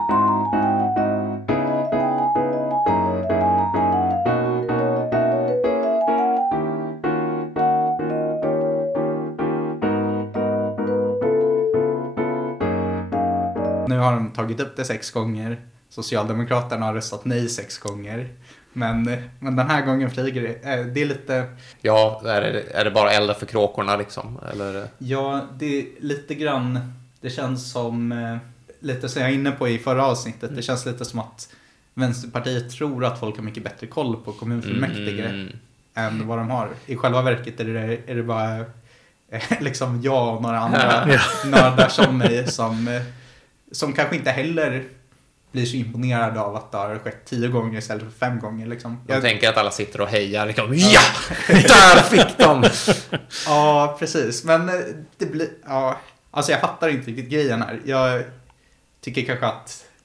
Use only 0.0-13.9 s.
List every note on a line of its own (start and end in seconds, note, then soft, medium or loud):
0.09 0.39 G#2 medium
0.09 0.39 C4 medium
0.09 0.39 D#4 medium
0.09 0.39 E4 medium
0.09 0.39 F#4 medium
0.09 0.27 C6 loud
0.28 0.44 A#5 loud
0.45 0.61 G#5 medium
0.53 0.83 G#2 medium
0.53 0.83 C4 medium
0.53 0.83 D#4 medium
0.53 0.83 E4 medium
0.53 0.83 F#4 medium
0.63 0.79 G5 loud
0.80 0.96 F#5 medium
0.96 1.32 G#2 medium
0.96 1.32 C4 medium
0.96 1.32 D#4 medium
0.96 1.32 E4 medium
0.96 1.32 F#4 medium
0.96 1.07 D#5 loud
1.48 1.79 C#3 medium
1.48 1.79 B3 medium
1.48 1.79 D#4 medium
1.48 1.79 E4 medium
1.48 1.79 G#4 medium
1.67 1.83 D#5 medium
1.85 2.01 E5 medium
1.92 2.22 C#3 medium
1.92 2.22 B3 medium
1.92 2.22 D#4 medium
1.92 2.22 E4 medium
1.92 2.22 G#4 medium
2.00 2.17 G5 medium
2.18 2.35 G#5 loud
2.35 2.71 C#3 medium
2.35 2.71 B3 medium
2.35 2.71 D#4 medium
2.35 2.71 E4 medium
2.35 2.72 G#4 medium
2.35 2.52 B4 medium
2.53 2.69 D#5 medium
2.71 2.87 G#5 loud
2.86 3.17 F#2 medium
2.86 3.17 A#3 medium
2.86 3.17 C#4 medium
2.86 3.17 D#4 medium
2.86 3.17 E4 medium
2.86 3.17 G#4 medium
2.86 3.04 A#5 loud
3.06 3.22 C#5 medium
3.23 3.39 E5 medium
3.29 3.60 F#2 medium
3.29 3.60 A#3 medium
3.29 3.60 C#4 medium
3.29 3.60 D#4 medium
3.29 3.60 E4 medium
3.29 3.60 G#4 medium
3.41 3.57 G#5 loud
3.58 3.74 A#5 medium
3.73 4.10 F#2 medium
3.73 4.10 A#3 medium
3.73 4.10 C#4 medium
3.73 4.10 D#4 medium
3.73 4.10 E4 medium
3.73 4.10 G#4 medium
3.73 3.92 G#5 loud
3.92 4.09 F#5 loud
4.11 4.26 F5 loud
4.25 4.56 B2 medium
4.25 4.56 A#3 medium
4.25 4.56 C#4 medium
4.25 4.56 D#4 medium
4.25 4.56 F#4 medium
4.25 4.44 D#5 medium
4.45 4.61 F#4 medium
4.63 4.78 A#4 medium
4.68 4.99 B2 medium
4.68 4.99 A#3 medium
4.68 4.99 C#4 medium
4.68 4.99 D#4 medium
4.68 4.99 F#4 medium
4.79 4.95 C#5 loud
4.97 5.13 D#5 medium
5.12 5.49 B2 medium
5.12 5.48 A#3 medium
5.12 5.49 C#4 medium
5.12 5.49 D#4 medium
5.12 5.49 F#4 medium
5.12 5.29 E5 loud
5.32 5.48 C#5 medium
5.48 5.64 B4 loud
5.64 5.94 A#3 medium
5.64 5.95 C#4 medium
5.64 5.95 E4 medium
5.64 5.95 G#4 medium
5.64 5.82 C#5 medium
5.83 5.99 E5 loud
6.01 6.17 G#5 medium
6.07 6.34 A#3 medium
6.07 6.34 C#4 medium
6.07 6.34 E4 medium
6.07 6.34 A#4 medium
6.18 6.34 F#5 loud
6.37 6.46 G5 loud
6.51 6.88 D#3 medium
6.51 6.88 A#3 medium
6.51 6.88 C#4 medium
6.51 6.88 E4 medium
6.51 6.88 G4 medium
7.04 7.40 D#3 medium
7.04 7.40 A#3 medium
7.04 7.40 C#4 medium
7.04 7.40 F4 medium
7.04 7.40 F#4 medium
7.56 7.86 D#3 medium
7.56 7.86 A#3 medium
7.56 7.86 C#4 medium
7.56 7.86 D#4 medium
7.56 7.86 F#4 medium
7.56 7.90 F#5 loud
7.99 8.29 D#3 medium
7.99 8.30 A#3 medium
7.99 8.29 C#4 medium
7.99 8.30 F4 medium
7.99 8.30 F#4 medium
8.10 8.41 D#5 medium
8.42 8.79 D#3 medium
8.42 8.79 A#3 medium
8.42 8.79 C#4 medium
8.42 8.79 F4 medium
8.42 8.79 G4 medium
8.42 8.60 C#5 medium
8.61 9.09 C#5 medium
8.95 9.25 D#3 medium
8.95 9.25 A#3 medium
8.95 9.25 C#4 medium
8.95 9.26 F4 medium
8.95 9.26 G4 medium
9.38 9.69 D#3 medium
9.38 9.69 A#3 medium
9.38 9.69 C#4 medium
9.38 9.69 F4 medium
9.38 9.69 G4 medium
9.82 10.18 G#2 medium
9.82 10.18 B3 medium
9.82 10.19 D#4 medium
9.82 10.19 F#4 medium
9.82 10.19 A#4 medium
10.34 10.65 G#2 medium
10.34 10.65 B3 medium
10.34 10.65 D#4 medium
10.34 10.65 F#4 medium
10.34 10.65 A#4 medium
10.34 10.66 D#5 medium
10.78 11.08 G#2 medium
10.78 11.08 B3 medium
10.78 11.08 D#4 medium
10.78 11.08 F#4 medium
10.78 11.08 A#4 medium
10.87 11.19 B4 medium
11.21 11.58 C#3 medium
11.21 11.58 B3 medium
11.21 11.58 E4 medium
11.21 11.58 F4 medium
11.21 11.58 A4 medium
11.21 11.40 A4 medium
11.41 11.88 A4 medium
11.73 12.04 C#3 medium
11.73 12.04 B3 medium
11.73 12.04 E4 medium
11.73 12.04 F4 medium
11.73 12.04 A4 medium
12.17 12.47 C#3 medium
12.17 12.47 B3 medium
12.17 12.47 E4 medium
12.17 12.47 F4 medium
12.17 12.48 A4 medium
12.60 12.97 F#2 medium
12.60 12.97 A#3 medium
12.60 12.97 C#4 medium
12.60 12.97 D#4 medium
12.60 12.97 G#4 medium
13.12 13.43 F#2 medium
13.12 13.43 A#3 medium
13.12 13.43 C#4 medium
13.12 13.43 D#4 medium
13.12 13.43 G#4 medium
13.12 13.45 F5 medium
13.55 13.86 F#2 medium
13.55 13.86 A#3 medium
13.55 13.86 C#4 medium
13.55 13.86 D#4 medium
13.55 13.86 G#4 medium
13.55 13.65 D5 medium
13.65 13.87 D#5 medium